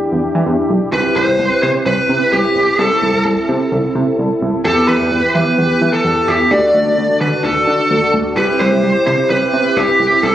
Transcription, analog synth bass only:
0.12 0.21 E2 medium
0.35 0.44 E3 loud
0.46 0.56 E2 loud
0.70 0.79 B1 medium
0.93 1.02 C2 loud
1.16 1.26 C2 loud
1.28 1.37 C2 medium
1.40 1.49 C2 loud
1.63 1.72 C3 medium
1.86 1.95 C2 loud
2.09 2.19 C3 loud
2.33 2.42 C2 loud
2.56 2.65 C2 medium
2.79 2.88 C2 loud
3.02 3.12 C2 loud
3.14 3.23 C2 medium
3.25 3.35 C2 medium
3.49 3.58 C3 medium
3.72 3.81 C2 loud
3.95 4.05 C3 medium
4.19 4.28 C2 loud
4.42 4.51 C2 medium
4.65 4.74 E2 loud
4.88 4.98 E2 loud
5.00 5.09 E2 medium
5.12 5.21 E2 medium
5.35 5.44 E3 loud
5.58 5.67 E2 loud
5.81 5.91 E3 medium
6.05 6.14 E2 loud
6.28 6.37 E2 medium
6.51 6.60 D2 loud
6.74 6.84 D2 loud
6.86 6.95 D2 medium
6.98 7.07 D2 loud
7.21 7.30 D3 medium
7.44 7.53 D2 loud
7.67 7.77 D3 loud
7.91 8.00 D2 loud
8.14 8.23 D2 loud
8.37 8.46 C2 loud
8.60 8.70 C2 loud
8.72 8.81 C2 medium
8.84 8.93 C2 loud
9.07 9.16 C3 medium
9.30 9.39 C2 loud
9.53 9.63 C3 loud
9.77 9.86 C2 loud
10.00 10.09 C2 medium
10.23 10.32 C2 loud

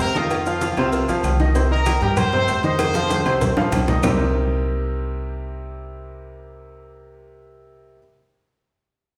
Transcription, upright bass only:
0.00 0.71 F2 loud
0.77 1.06 C2 loud
1.08 1.23 A#1 medium
1.23 1.96 C2 loud
2.01 2.45 G2 loud
2.47 3.20 F2 loud
3.25 3.54 C2 loud
3.56 3.71 A#1 medium
3.72 3.99 C2 loud
4.03 7.97 C2 loud

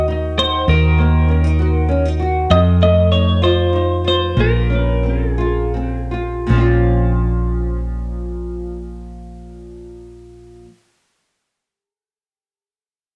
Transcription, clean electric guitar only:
0.39 0.67 C5 loud
0.69 1.86 A#4 loud
2.51 2.59 D#5 loud
2.83 3.11 D#5 loud
3.12 3.43 C#5 loud
3.44 4.07 C5 loud
4.08 4.40 C5 loud
4.40 5.30 A#4 medium
5.30 5.72 G#4 medium

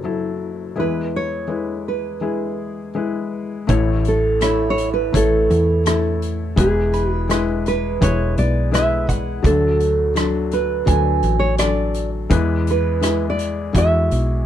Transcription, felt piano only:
0.00 0.73 F#1 soft
0.00 0.73 F#2 soft
0.00 0.04 F#3 medium
0.00 0.71 F#3 medium
0.00 0.05 E4 medium
0.00 0.05 A4 medium
0.05 0.71 E4 medium
0.05 0.71 A4 medium
0.76 3.65 E2 soft
0.76 3.65 E3 soft
0.76 1.43 G#3 medium
0.76 1.43 E4 soft
0.76 1.44 B4 medium
1.48 2.15 G#3 medium
1.48 2.16 E4 soft
1.48 2.16 B4 medium
2.21 2.89 G#3 medium
2.21 2.89 E4 soft
2.21 2.90 G#4 medium
2.95 3.63 G#3 medium
2.95 3.63 E4 medium
2.95 3.64 B4 medium
3.67 6.54 A1 medium
3.67 6.54 A2 medium
3.67 4.35 A3 medium
3.67 4.36 E4 medium
3.67 4.36 C#5 medium
4.41 5.08 A3 medium
4.41 5.09 E4 medium
4.41 5.09 C#5 medium
5.12 5.80 A3 medium
5.12 5.80 E4 medium
5.12 5.81 C#5 medium
5.85 6.52 A3 medium
5.85 6.52 E4 medium
5.85 6.53 A4 medium
6.56 9.40 E2 medium
6.56 9.40 E3 medium
6.56 7.23 G#3 medium
6.56 7.24 E4 medium
6.56 7.24 B4 medium
7.29 7.96 G#3 medium
7.29 7.97 E4 medium
7.29 7.97 B4 medium
8.01 8.67 G#3 medium
8.01 8.68 E4 medium
8.01 8.68 B4 medium
8.72 9.38 G#3 medium
8.72 9.39 E4 medium
8.72 9.39 B4 medium
9.43 12.27 D2 medium
9.43 12.27 D3 medium
9.43 10.09 F#3 medium
9.43 10.10 D4 medium
9.43 10.11 A4 medium
10.15 10.82 F#3 medium
10.15 10.82 D4 medium
10.15 10.82 A4 medium
10.86 11.53 F#3 medium
10.86 11.53 D4 medium
10.86 11.54 A4 medium
11.59 12.25 F#3 medium
11.59 12.26 D4 medium
11.59 12.27 A4 medium
12.30 14.46 E2 medium
12.30 14.46 E3 medium
12.30 12.97 G#3 medium
12.30 12.97 E4 medium
12.30 12.97 B4 medium
13.01 13.68 G#3 medium
13.01 13.69 E4 medium
13.01 13.69 G#4 medium
13.73 14.41 G#3 medium
13.73 14.41 E4 medium
13.73 14.42 F#4 medium

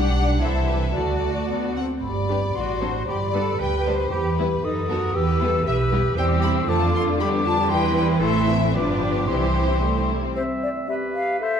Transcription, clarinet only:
2.03 2.57 G4 soft
2.55 3.07 F#4 soft
3.08 3.59 G4 soft
3.60 4.11 G4 soft
4.11 4.66 G4 soft
4.64 5.13 A4 soft
5.14 5.65 G4 soft
5.65 6.18 G4 soft
6.16 6.71 C5 soft
6.69 7.20 A4 soft
7.21 7.32 G4 soft
7.46 7.57 F4 soft
7.72 8.21 E4 soft
8.22 8.56 E4 soft
8.74 9.29 F4 soft
9.28 10.10 E4 soft
10.35 10.90 C4 soft
10.89 11.40 G4 soft
11.40 11.59 A4 soft

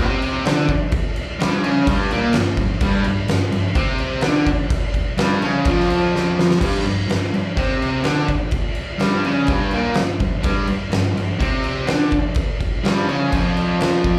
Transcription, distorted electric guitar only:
0.00 0.44 C3 medium
0.00 0.44 C4 medium
0.45 0.68 D3 medium
0.45 0.69 D4 medium
1.39 1.62 G2 loud
1.39 1.63 G3 loud
1.62 1.86 C#3 medium
1.62 1.86 C#4 medium
1.86 2.09 G2 medium
1.86 2.10 G3 loud
2.11 2.33 A#2 medium
2.11 2.34 A#3 loud
2.35 2.53 G2 medium
2.58 2.76 G2 medium
2.81 3.03 G2 loud
2.81 3.05 G3 loud
3.05 3.24 G2 medium
3.29 3.48 G2 medium
3.51 3.71 G2 medium
3.75 4.22 C3 loud
3.75 4.23 C4 loud
4.23 4.46 D3 medium
4.23 4.47 D4 medium
5.17 5.41 G2 medium
5.17 5.42 G3 loud
5.42 5.65 C#3 medium
5.42 5.66 C#4 loud
5.66 6.59 F2 medium
5.66 6.60 F3 medium
6.59 6.83 G2 loud
6.59 6.84 G3 loud
6.84 7.04 G2 medium
7.08 7.28 G2 medium
7.33 7.52 G2 medium
7.57 8.03 C3 medium
7.57 8.05 C4 loud
8.04 8.28 D3 medium
8.04 8.29 D4 loud
8.98 9.23 G2 medium
8.98 9.24 G3 loud
9.23 9.48 C#3 medium
9.23 9.48 C#4 medium
9.48 9.72 G2 medium
9.48 9.72 G3 loud
9.72 9.96 A#2 medium
9.72 9.97 A#3 medium
9.96 10.16 G2 medium
10.20 10.40 G2 medium
10.42 10.67 G2 medium
10.42 10.67 G3 loud
10.68 10.88 G2 medium
10.90 11.11 G2 medium
11.14 11.35 G2 medium
11.39 11.87 C3 medium
11.39 11.88 C4 loud
11.87 12.11 D3 medium
11.87 12.12 D4 loud
12.84 13.07 G2 medium
12.84 13.07 G3 loud
13.06 13.31 C#3 medium
13.06 13.31 C#4 medium
13.30 14.19 F2 medium
13.30 14.19 F3 loud

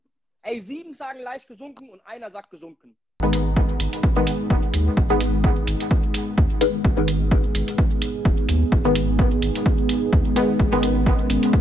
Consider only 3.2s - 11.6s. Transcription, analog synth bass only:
3.20 3.73 G#1 medium
3.80 3.88 G#1 medium
4.50 4.58 D#1 medium
4.74 4.89 D#2 loud
4.97 5.61 G#1 loud
5.67 5.75 G#1 medium
6.38 6.46 D#2 loud
6.85 7.48 G#1 loud
7.55 7.63 G#1 medium
8.25 8.33 D#1 medium
8.49 8.64 D#2 loud
8.72 9.36 G#1 loud
9.42 9.50 G#1 medium
10.13 10.21 D#2 medium
10.60 11.23 G#1 loud
11.30 11.38 G#1 medium

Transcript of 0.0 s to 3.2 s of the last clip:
Ey, sieben sagen leicht gesunken und einer sagt gesunken.